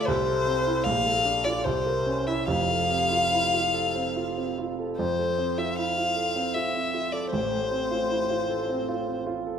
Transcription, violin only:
\new Staff \with { instrumentName = "Violin" } { \time 3/4 \key f \major \tempo 4 = 76 c''4 f''8. d''16 c''8. e''16 | f''2~ f''8 r8 | c''8. e''16 f''4 e''8. d''16 | c''2~ c''8 r8 | }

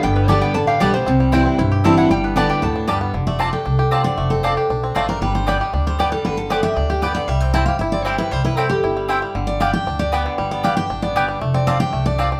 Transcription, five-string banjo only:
\new Staff \with { instrumentName = "Five-string banjo" } { \time 4/4 \key g \mixolydian \tempo 4 = 232 <b d'>8 g8 d'8 b8 d'8 g'8 g8 d'8 | c'8 g8 e'8 c'8 e'8 g'8 g8 e'8 | g8 b8 d'8 g'8 b8 d'8 g8 b8 | d8 a8 d'8 g'8 d'8 g'8 c'8 d8 |
a8 c'8 d'8 g'8 d'8 c'8 a8 d'8 | g8 d'8 g8 g'8 d'8 g8 d'8 g8 | d4 d'8 g'8 d'8 g'8 b8 d8 | g8 c'8 e'8 g'8 e'8 c'8 g8 e'8 |
g8 e'8 g8 g'8 e'8 g8 e'8 g8 | d4 d'8 g'8 d'8 g'8 b8 d8 | g8 b8 d'8 g'8 d'8 b8 g8 d'8 | a8 c'8 d'8 g'8 a8 d'8 g'8 d'8 | }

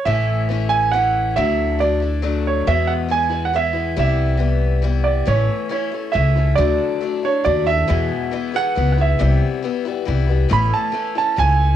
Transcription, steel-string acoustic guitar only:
\new Staff \with { instrumentName = "Steel-string acoustic guitar" } { \time 3/4 \key a \major \tempo 4 = 138 <a, e a cis' e'>4 <e a cis' e'>4 <e a cis' e'>4 | <d fis a d' e'>4 <fis a d' e'>8 <a d' e'>8 <fis a d' e'>4 | <e, b, e gis b e'>4 <e gis b e'>8 <e gis b e'>8 <e gis b e'>8 <e gis b e'>8 | <c e g b e'>4 <e g b e'>4 <e g b e'>4 |
<a, e a cis' e'>4 <e a cis' e'>8 <a cis' e'>8 <e a cis' e'>8 <a cis' e'>8 | <d fis a d' e'>4 <fis a d' e'>8 <a d' e'>8 <fis a d' e'>8 <a d' e'>8 | <e, b, e gis b e'>4 <e gis b e'>8 <e gis b e'>8 <e gis b e'>8 <e gis b e'>8 | <c e g b e'>4 <e g b e'>8 <g b e'>8 <e g b e'>8 <g b e'>8 |
<a, e a cis' e'>4 <e a cis' e'>8 <a cis' e'>8 <e a cis' e'>4 | }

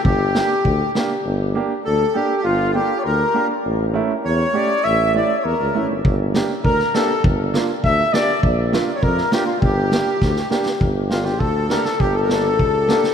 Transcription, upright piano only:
\new Staff \with { instrumentName = "Upright piano" } { \time 2/4 \tempo 4 = 101 r8 <bes d' g'>16 r8. <bes d' g'>16 r16 | r8 <bes d' g'>16 r8. <bes d' g'>16 r16 | r8 <bes d' g'>16 r8. <bes d' g'>16 r16 | r8 <a cis' e'>16 r8. <a cis' g'>16 r16 |
r8 <a cis' e'>16 r8. <a cis' e'>16 r16 | r8 <bes d' g'>16 r8. <bes d' g'>16 r16 | r8 <bes d' f'>16 r8. <bes d' g'>16 r16 | r8 <bes d' f'>16 r8. <bes d' f'>16 r16 |
r8 <bes d' g'>16 r8. <bes d' g'>16 r16 | r8 <bes d' g'>16 r8. <bes d' g'>16 r16 | r8 <bes d' g'>16 r8. <bes d' g'>16 r16 | }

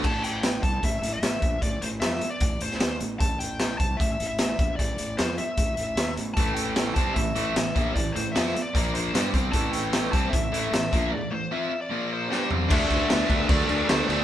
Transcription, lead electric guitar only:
\new Staff \with { instrumentName = "Lead electric guitar" } { \time 4/4 \key a \minor \tempo 4 = 152 a''8 g''4 a''8 e''8. e''4~ e''16 | d''8 c''8 e''8. d''8. c''4 r8 | a''8 g''4 a''8 e''8. e''4~ e''16 | d''4 c''8 e''2 r8 |
a''8 g''4 a''8 e''8. e''4~ e''16 | d''8 c''8 e''8. d''8. c''4 r8 | a''8 g''4 a''8 e''8. e''4~ e''16 | d''8 c''8 e''8. d''8. c''4 r8 |
e''2 d''4 c''4 | }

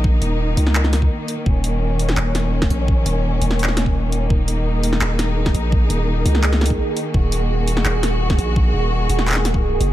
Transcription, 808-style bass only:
\new Staff \with { instrumentName = "808-style bass" } { \clef bass \time 4/4 \key ees \minor \tempo 4 = 169 bes,,8 ees,,4 des,4. r4 | ees,,2 ees,,4. bes,,8~ | bes,,8 ees,,4 ees,,2~ ees,,8 | ees,,2 ees,,4. bes,,8~ |
bes,,8 ees,,4 des,4. r4 | ees,,2 ees,,4. bes,,8~ | bes,,8 ees,,4 ees,,2 ges,,8 | }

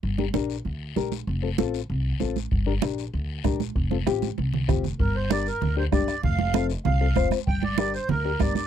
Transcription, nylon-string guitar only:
\new Staff \with { instrumentName = "Nylon-string guitar" } { \time 4/4 \key g \minor \tempo 4 = 194 r8 <d' g' bes'>8 <d' g' bes'>8 r4. <d' g' bes'>8 r8 | r8 <c' f' a'>8 <c' f' a'>8 r4. <c' f' a'>8 r8 | r8 <d' g' bes'>8 <d' g' bes'>8 r4. <d' g' bes'>8 r8 | r8 <c' f' a'>8 <c' f' g'>8 r4. <c' f' g'>8 r8 |
r4 <d' g' bes'>8 r4 <d' g' bes'>8 <d' g' bes'>8 r8 | r4 <c' f' a'>8 r4 <c' f' a'>8 <c' f' c''>8 r8 | r4 <d' g' bes'>8 r4 <d' g' bes'>8 <d' g' bes'>8 r8 | }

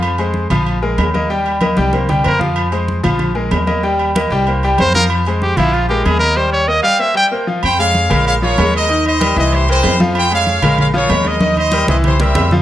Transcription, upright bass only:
\new Staff \with { instrumentName = "Upright bass" } { \clef bass \time 4/4 \key f \minor \tempo 4 = 190 f,4. bes,,4. ees,4~ | ees,4. c,4. f,4~ | f,4. bes,,4. ees,4~ | ees,4. c,4. f,4~ |
f,4. bes,,4. ees,4~ | ees,4. r2 r8 | f,4. bes,,4. ees,4~ | ees,4. c,4. f,4~ |
f,4. bes,,4. ees,4~ | ees,4. c,4. f,4 | }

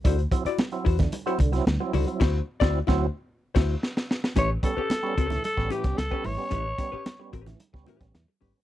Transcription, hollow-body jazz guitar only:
\new Staff \with { instrumentName = "Hollow-body jazz guitar" } { \time 4/4 \key a \mixolydian \tempo 4 = 111 <e' fis' c''>16 r8 <e' fis' d''>16 r8 <e' fis' c''>16 r8 <e' fis' c''>16 r4 <e' fis' c''>16 r16 | <e' fis' c''>8 r16 <e' fis' d''>8 <e' fis' c''>8 r8. <e' fis' c''>8 r4 | <cis' g' b'>16 r8 <cis' g' b'>16 r8 <cis' g' b'>16 r8. <cis' g' b'>16 r8 <cis' g' b'>16 r8 | <cis' g' b'>16 r8 <cis' g' b'>16 r8 <cis' g' b'>16 r8. <cis' g' b'>16 r8. <cis' g' b'>16 r16 | }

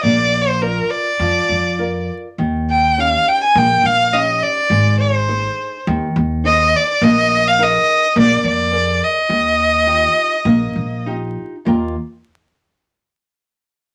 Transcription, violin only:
\new Staff \with { instrumentName = "Violin" } { \time 4/4 \key ees \major \tempo 4 = 103 \tuplet 3/2 { d''4 c''8 } bes'8 d''2 r8 | r8 g''8 f''8 g''16 aes''16 g''8 f''8 ees''8 d''8~ | d''8 c''4. r4 ees''8 d''8 | ees''8. f''16 ees''4 d''8 d''4 ees''8~ |
ees''2. r4 | r1 | }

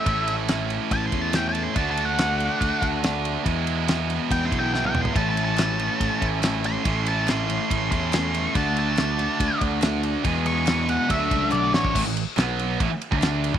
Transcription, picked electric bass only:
\new Staff \with { instrumentName = "Picked electric bass" } { \clef bass \time 4/4 \key a \major \tempo 4 = 141 a,,2 a,,8 e,4. | d,2 d,16 r16 d,4. | e,2 e,8 b,,4. | a,,2 a,,16 r16 a,,4. |
a,,2 a,,8 e,4. | d,2 d,16 r16 d,4. | e,2 d,8 cis,8 b,,8 a,,8 | a,,16 a,,8 r16 b,,4 a,,16 r8 d,4 a,,16 | }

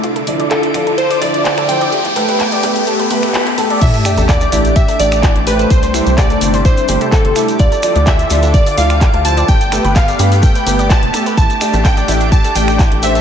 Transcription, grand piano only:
\new Staff \with { instrumentName = "Grand piano" } { \time 4/4 \key g \mixolydian \tempo 4 = 127 r8 <f e' d''>16 r8. <f e' d''>16 r8. <f e' d''>8 r8 <f e' c''>8 | r8 <a g' b'>16 r8. <a g' b'>16 r8. <a g' b'>8 r8 <a g' a'>8 | r8 <a g' d''>16 r8. <a g' d''>16 r8. <a g' d''>8 r8 <a g' c''>8 | r8 <a e' c''>16 r8. <a e' c''>16 r8. <a e' c''>8 r8 <a e' a'>8 |
r8 <f e' d''>16 r8. <f e' d''>16 r8. <f e' d''>8 r8 <f e' c''>8 | r8 <a g' b'>16 r8. <a g' b'>16 r8. <a g' b'>8 r8 <a g' a'>8 | r8 <a g' d''>16 r8. <a g' d''>16 r8. <a g' d''>8 r8 <a g' c''>8 | }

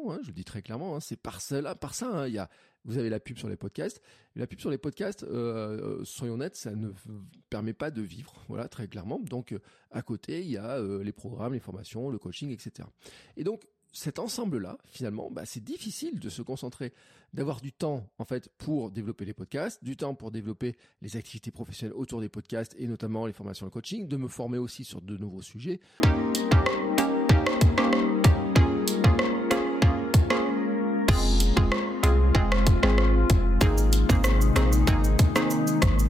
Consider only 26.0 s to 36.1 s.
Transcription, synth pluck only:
\new Staff \with { instrumentName = "Synth pluck" } { \time 4/4 \key f \minor \tempo 4 = 95 <bes des' ees' g'>8. <bes des' ees' g'>16 r8 <bes des' ees' g'>16 r16 <bes des' ees' g'>16 r8 <bes des' ees' g'>16 r8 <bes des' ees' g'>16 r16 | <bes des' f' aes'>8. <bes des' f' aes'>16 r8 <bes des' f' aes'>16 r16 <bes des' f' aes'>16 r8 <bes des' f' aes'>16 r4 | <aes c' f' aes'>16 r8 <aes c' f' aes'>16 r8 <aes c' f' aes'>16 r16 <aes c' f' aes'>16 r8 <aes c' f' aes'>16 r4 | <bes c' ees' aes'>16 r8 <bes c' ees' aes'>16 r8 <bes c' ees' aes'>16 r16 <bes c' ees' aes'>16 r8 <bes c' ees' aes'>16 r4 | }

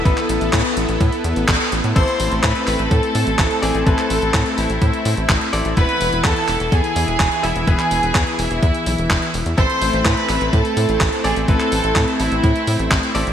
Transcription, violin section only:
\new Staff \with { instrumentName = "Violin section" } { \time 4/4 \key c \major \tempo 4 = 126 r1 | \key a \minor <c'' c'''>4 <b' b''>4 <a' a''>4. <gis' gis''>8 | <a' a''>4. <e' e''>2 r8 | <b' b''>4 <a' a''>4 <gis' gis''>4. <e' e''>8 |
<gis' gis''>4. <e' e''>2 r8 | <c'' c'''>4 <b' b''>4 <a' a''>4. <gis' gis''>8 | <a' a''>4. <e' e''>2 r8 | }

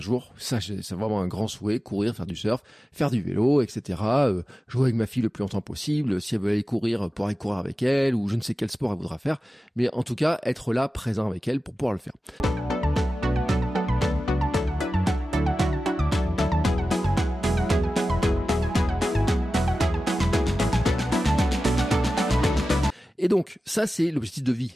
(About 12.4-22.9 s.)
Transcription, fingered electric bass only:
\new Staff \with { instrumentName = "Fingered electric bass" } { \clef bass \time 4/4 \key b \dorian \tempo 4 = 114 r8. d,16 r8 b,,8 b,8 r16 b,,16 r8 cis,8 | d,8. fis,16 r8 d,8 d8 r16 d,16 r16 e,16 d,16 dis,16 | e,,8. fis,,16 r8 e,,8 e,8 r16 e,,16 fis,,8 dis,,8 | e,,8. gis,,16 r8 e,,8 e,8 r16 e,,16 r16 fis,,16 a,,16 ais,,16 |
b,,8. d,16 r8 b,,8 b,8 r16 b,,16 d,8 cis,8 | }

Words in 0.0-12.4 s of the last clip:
jour. Ça, c'est vraiment un grand souhait, courir, faire du surf, faire du vélo, etc. Euh, jouer avec ma fille le plus longtemps possible. Si elle veut aller courir, pour aller courir avec elle, ou je ne sais quel sport elle voudra faire. Mais en tout cas, être là, présent avec elle pour pouvoir le faire.